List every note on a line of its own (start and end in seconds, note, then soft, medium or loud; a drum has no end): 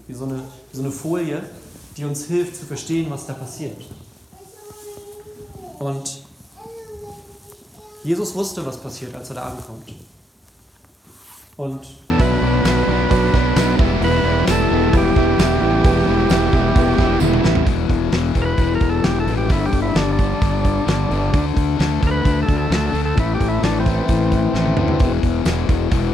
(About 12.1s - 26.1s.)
12.10 12.20 F#3 medium
12.10 12.20 B3 medium
12.10 12.22 B3 medium
12.10 12.20 D4 medium
12.10 12.21 D4 medium
12.10 12.22 A4 medium
12.18 12.37 B1 loud
12.18 12.65 B2 loud
12.18 12.43 F#3 loud
12.18 12.42 B3 loud
12.18 12.37 D4 loud
12.18 12.38 F#4 loud
12.18 12.38 B4 loud
12.18 13.76 B4 medium
12.18 12.38 E5 loud
12.18 kick loud
12.18 open hi-hat medium
12.22 12.41 D4 loud
12.41 12.59 B1 medium
12.41 12.65 F#3 medium
12.41 12.67 B3 medium
12.41 12.60 D4 medium
12.41 12.66 D4 medium
12.41 12.60 F#4 medium
12.41 12.61 B4 medium
12.41 12.61 D5 medium
12.64 12.82 B1 medium
12.64 13.11 B2 loud
12.64 12.90 F#3 loud
12.64 12.90 B3 loud
12.64 12.83 D4 medium
12.64 12.88 D4 loud
12.64 12.83 F#4 medium
12.64 12.83 B4 medium
12.64 12.84 E5 medium
12.64 snare loud
12.64 open hi-hat medium
12.64 tambourine loud
12.87 13.05 B1 medium
12.87 13.34 B3 medium
12.87 13.06 D4 medium
12.87 13.33 D4 medium
12.87 13.06 F#4 medium
12.87 13.06 B4 medium
12.87 13.06 D5 loud
12.91 13.35 F#3 medium
13.09 13.29 B1 loud
13.09 13.36 B2 medium
13.09 13.35 F#3 medium
13.09 13.28 D4 loud
13.09 13.28 F#4 loud
13.09 13.29 B4 loud
13.09 13.29 D5 loud
13.09 kick loud
13.09 open hi-hat medium
13.13 13.35 B3 medium
13.13 13.33 D4 medium
13.33 13.51 B1 medium
13.33 13.57 F#3 medium
13.33 13.59 B3 medium
13.33 13.51 D4 medium
13.33 13.59 D4 medium
13.33 13.52 F#4 medium
13.33 13.52 B4 loud
13.33 13.52 D5 loud
13.33 kick medium
13.33 snare soft
13.37 13.56 B2 medium
13.56 13.74 B1 loud
13.56 13.79 B2 medium
13.56 13.79 F#3 medium
13.56 13.80 B3 medium
13.56 13.74 D4 medium
13.56 13.74 F#4 medium
13.56 13.74 B4 medium
13.56 13.75 E5 medium
13.56 snare loud
13.56 open hi-hat medium
13.56 tambourine loud
13.60 13.79 D4 medium
13.77 13.97 E1 medium
13.77 14.03 G3 medium
13.77 14.04 B3 medium
13.77 14.15 E4 medium
13.77 14.05 E4 loud
13.77 14.15 G4 medium
13.77 14.15 B4 loud
13.77 14.15 E5 loud
13.77 kick loud
13.82 14.03 E3 medium
14.01 14.19 E1 loud
14.01 14.48 E3 loud
14.01 14.28 G3 loud
14.01 14.26 B3 loud
14.01 14.46 B4 loud
14.01 open hi-hat medium
14.05 14.25 E4 loud
14.23 14.42 E1 medium
14.23 14.49 B3 medium
14.23 14.43 E4 medium
14.23 14.50 E4 medium
14.23 14.43 G4 medium
14.23 14.44 B4 medium
14.23 14.43 D5 medium
14.28 14.48 G3 medium
14.47 14.66 E1 medium
14.47 15.38 E3 loud
14.47 14.73 G3 loud
14.47 14.72 B3 loud
14.47 14.66 E4 medium
14.47 14.71 E4 loud
14.47 14.66 G4 medium
14.47 14.96 A4 loud
14.47 14.66 B4 medium
14.47 14.66 D5 medium
14.47 snare loud
14.47 open hi-hat medium
14.47 tambourine loud
14.71 14.88 E1 medium
14.71 15.18 G3 medium
14.71 15.17 B3 medium
14.71 14.89 E4 medium
14.71 15.16 E4 medium
14.71 14.89 G4 medium
14.71 14.89 B4 medium
14.71 14.89 G5 medium
14.92 15.11 E1 medium
14.92 15.17 E3 medium
14.92 15.16 G3 loud
14.92 15.16 B3 medium
14.92 15.11 E4 loud
14.92 15.15 E4 medium
14.92 15.11 G4 medium
14.92 15.11 B4 medium
14.92 15.12 E5 loud
14.92 kick loud
14.92 open hi-hat medium
14.97 17.20 G4 loud
15.16 15.34 E1 medium
15.16 15.37 E3 medium
15.16 15.39 G3 medium
15.16 15.40 B3 medium
15.16 15.34 E4 medium
15.16 15.41 E4 medium
15.16 15.34 G4 medium
15.16 15.35 B4 medium
15.16 15.35 E5 medium
15.16 kick medium
15.38 15.57 E1 loud
15.38 15.84 E3 medium
15.38 15.84 G3 medium
15.38 15.84 B3 medium
15.38 15.57 E4 medium
15.38 15.85 E4 medium
15.38 15.58 G4 medium
15.38 15.58 B4 medium
15.38 15.58 E5 medium
15.38 snare loud
15.38 open hi-hat medium
15.38 tambourine loud
15.60 15.79 A1 medium
15.60 15.83 G3 medium
15.60 15.84 B3 medium
15.60 15.85 E4 medium
15.60 15.81 E4 medium
15.64 15.81 G4 medium
15.64 15.81 B4 medium
15.64 15.81 G5 loud
15.84 16.02 E1 loud
15.84 16.28 E3 loud
15.84 16.07 G3 medium
15.84 16.07 B3 loud
15.84 16.03 E4 loud
15.84 16.05 E4 loud
15.84 16.03 G4 loud
15.84 16.03 B4 loud
15.84 16.03 G5 loud
15.84 kick loud
15.84 open hi-hat medium
16.06 16.25 E1 medium
16.06 16.29 G3 medium
16.06 16.30 B3 medium
16.06 16.30 E4 medium
16.06 16.26 E4 medium
16.06 16.26 G4 medium
16.06 16.26 B4 medium
16.06 16.27 E5 loud
16.29 16.48 E1 loud
16.29 16.75 E3 loud
16.29 16.53 G3 loud
16.29 16.52 B3 loud
16.29 16.48 E4 medium
16.29 16.51 E4 loud
16.29 16.49 G4 medium
16.29 16.48 B4 medium
16.29 16.49 E5 medium
16.29 snare loud
16.29 open hi-hat medium
16.29 tambourine loud
16.52 16.70 E1 medium
16.52 16.98 G3 medium
16.52 16.98 B3 medium
16.52 16.96 E4 medium
16.52 16.71 E4 medium
16.52 16.72 G4 medium
16.52 16.72 B4 medium
16.52 16.72 E5 loud
16.52 kick medium
16.75 16.93 E1 loud
16.75 17.00 E3 medium
16.75 17.00 G3 medium
16.75 16.98 B3 medium
16.75 16.95 E4 loud
16.75 16.97 E4 medium
16.75 16.95 G4 loud
16.75 16.95 B4 loud
16.75 16.95 G5 loud
16.75 kick loud
16.75 open hi-hat medium
16.98 17.16 E1 loud
16.98 17.19 E3 medium
16.98 17.20 G3 medium
16.98 17.21 B3 medium
16.98 17.21 E4 loud
16.98 17.17 E4 medium
16.98 17.18 G4 medium
16.98 17.18 B4 medium
16.98 17.18 E5 medium
16.98 kick medium
16.98 snare soft
17.20 17.39 E1 loud
17.20 17.65 E3 medium
17.20 17.66 G3 medium
17.20 17.66 B3 medium
17.20 17.66 E4 medium
17.20 17.40 E4 medium
17.20 17.40 G4 medium
17.20 17.41 B4 medium
17.20 17.41 E5 loud
17.20 high tom medium
17.20 tambourine loud
17.33 mid tom medium
17.43 17.62 A1 medium
17.43 17.67 G3 medium
17.43 17.66 B3 medium
17.43 17.65 E4 medium
17.43 17.63 E4 medium
17.43 17.63 G4 medium
17.43 17.63 B4 medium
17.43 17.63 E5 loud
17.43 snare medium
17.55 floor tom medium
17.65 17.85 E1 medium
17.65 18.12 E2 medium
17.65 18.12 B2 medium
17.65 18.12 E3 medium
17.65 kick medium
17.65 open hi-hat medium
17.89 18.08 E1 medium
17.89 kick medium
17.89 open hi-hat soft
18.12 18.31 E1 medium
18.12 18.33 E2 medium
18.12 18.34 B2 medium
18.12 18.34 E3 medium
18.12 snare loud
18.12 open hi-hat medium
18.34 18.54 E1 medium
18.34 18.57 E2 medium
18.34 18.58 B2 medium
18.34 18.58 E3 medium
18.34 kick medium
18.34 open hi-hat medium
18.42 18.44 A#4 medium
18.42 18.74 B4 medium
18.58 18.77 E1 medium
18.58 19.03 E2 medium
18.58 19.04 B2 loud
18.58 19.04 E3 loud
18.58 kick medium
18.58 open hi-hat medium
18.75 18.89 A#4 medium
18.80 18.99 E1 medium
18.80 kick medium
18.80 open hi-hat medium
18.90 19.04 A4 medium
19.04 19.23 E1 medium
19.04 19.26 E2 medium
19.04 19.27 B2 medium
19.04 19.27 E3 medium
19.04 19.19 G4 medium
19.04 snare loud
19.04 open hi-hat medium
19.20 19.35 A4 medium
19.27 19.51 A1 medium
19.27 19.48 E2 medium
19.27 19.49 B2 medium
19.27 19.49 E3 medium
19.27 open hi-hat medium
19.38 19.51 G4 medium
19.49 19.68 G1 medium
19.49 19.94 G2 loud
19.49 19.94 D3 medium
19.49 19.95 G3 medium
19.49 19.66 E4 medium
19.49 kick loud
19.49 open hi-hat medium
19.66 19.80 G4 medium
19.72 19.91 G1 medium
19.72 kick medium
19.72 open hi-hat medium
19.82 19.96 E4 medium
19.95 20.32 G1 medium
19.95 20.18 G2 medium
19.95 20.18 D3 medium
19.95 20.18 G3 medium
19.95 20.11 D4 medium
19.95 snare loud
19.95 open hi-hat medium
20.13 21.46 D4 medium
20.19 20.40 G2 medium
20.19 20.40 D3 medium
20.19 20.41 G3 medium
20.19 kick medium
20.19 open hi-hat medium
20.41 20.78 G1 medium
20.41 20.84 G2 medium
20.41 20.85 D3 loud
20.41 20.85 G3 loud
20.41 kick loud
20.41 open hi-hat medium
20.65 kick medium
20.65 open hi-hat medium
20.86 21.06 G1 medium
20.86 21.09 G2 medium
20.86 21.09 D3 medium
20.86 21.09 G3 medium
20.86 snare loud
20.86 open hi-hat medium
21.10 21.29 G1 loud
21.10 21.32 G2 medium
21.10 21.32 D3 medium
21.10 21.32 G3 medium
21.10 open hi-hat medium
21.33 21.52 D2 medium
21.33 21.77 D3 medium
21.33 21.79 A3 medium
21.33 21.78 D4 loud
21.33 kick loud
21.33 open hi-hat medium
21.56 21.75 D2 medium
21.56 kick medium
21.56 open hi-hat medium
21.78 21.98 D2 medium
21.78 22.00 D3 medium
21.78 22.02 A3 medium
21.78 22.01 D4 medium
21.78 snare loud
21.78 open hi-hat medium
22.02 22.21 D2 medium
22.02 22.23 D3 medium
22.02 22.23 A3 medium
22.02 22.24 D4 medium
22.02 kick medium
22.02 open hi-hat medium
22.07 22.10 A#4 medium
22.11 22.40 B4 loud
22.24 22.43 D2 medium
22.24 22.70 D3 loud
22.24 22.70 A3 loud
22.24 22.71 D4 loud
22.24 kick loud
22.24 open hi-hat medium
22.43 22.57 A4 medium
22.48 22.67 D2 medium
22.48 kick medium
22.48 open hi-hat medium
22.58 22.72 A4 medium
22.70 22.89 D2 loud
22.70 22.91 D3 medium
22.70 22.92 A3 medium
22.70 22.93 D4 medium
22.70 snare loud
22.70 open hi-hat medium
22.75 22.86 A4 medium
22.87 23.02 A4 medium
22.92 23.12 D2 medium
22.92 23.15 D3 medium
22.92 23.15 A3 medium
22.92 23.16 D4 medium
22.92 open hi-hat medium
23.05 23.19 A4 medium
23.17 23.36 A1 medium
23.17 23.62 A2 medium
23.17 23.63 E3 medium
23.17 23.63 A3 loud
23.17 23.33 E4 medium
23.17 kick loud
23.17 open hi-hat medium
23.35 23.48 G4 medium
23.40 23.59 A1 medium
23.40 kick medium
23.40 open hi-hat medium
23.49 23.63 E4 medium
23.62 23.99 A1 medium
23.62 23.85 A2 medium
23.62 23.87 E3 medium
23.62 23.87 A3 medium
23.62 23.79 D4 medium
23.62 snare loud
23.62 open hi-hat medium
23.80 25.13 E3 medium
23.80 25.13 C4 medium
23.86 24.08 A2 medium
23.86 24.08 E3 medium
23.86 24.09 A3 medium
23.86 kick medium
23.86 open hi-hat medium
24.08 24.45 A1 medium
24.08 24.53 A2 medium
24.08 24.54 E3 loud
24.08 24.54 A3 loud
24.08 kick loud
24.08 open hi-hat medium
24.32 kick medium
24.32 open hi-hat medium
24.54 24.72 A1 medium
24.54 24.76 A2 medium
24.54 24.76 E3 medium
24.54 24.77 A3 medium
24.54 snare medium
24.66 high tom medium
24.77 24.95 D2 medium
24.77 24.99 A2 medium
24.77 24.99 E3 medium
24.77 24.99 A3 medium
24.77 mid tom medium
24.88 floor tom medium
25.00 25.19 E1 medium
25.00 25.44 E2 medium
25.00 25.45 B2 medium
25.00 25.46 E3 loud
25.00 kick loud
25.00 open hi-hat medium
25.23 25.41 E1 medium
25.23 kick medium
25.23 open hi-hat medium
25.45 25.64 E1 medium
25.45 25.67 E2 medium
25.45 25.67 B2 medium
25.45 25.68 E3 medium
25.45 snare loud
25.45 open hi-hat medium
25.45 tambourine medium
25.68 25.87 E1 medium
25.68 25.90 E2 medium
25.68 25.90 B2 medium
25.68 25.90 E3 medium
25.68 kick medium
25.68 open hi-hat medium
25.91 26.10 E1 medium
25.91 26.13 E2 loud
25.91 26.13 B2 loud
25.91 26.13 E3 loud
25.91 kick loud
25.91 open hi-hat medium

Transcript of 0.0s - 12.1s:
Wie so, eine, wie so eine Folie, die uns hilft zu verstehen, was da passiert. Und Jesus wusste, was passiert, als er da ankommt. Und